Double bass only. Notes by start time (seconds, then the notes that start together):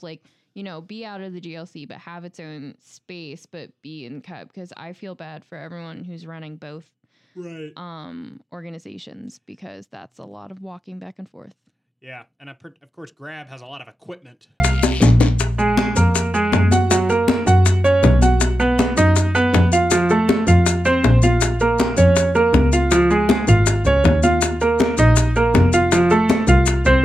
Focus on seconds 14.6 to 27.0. Already playing: C2
15.01 A#1
15.96 F2
16.53 F#2
17.46 F#2
18.03 B1
18.97 F#2
19.53 F2
20.47 F2
21.03 A#1
21.97 F2
22.53 C#2
23.48 G#1
23.85 C#2
24.04 D#2
24.98 A#1
25.54 F1
26.48 C2
26.85 C2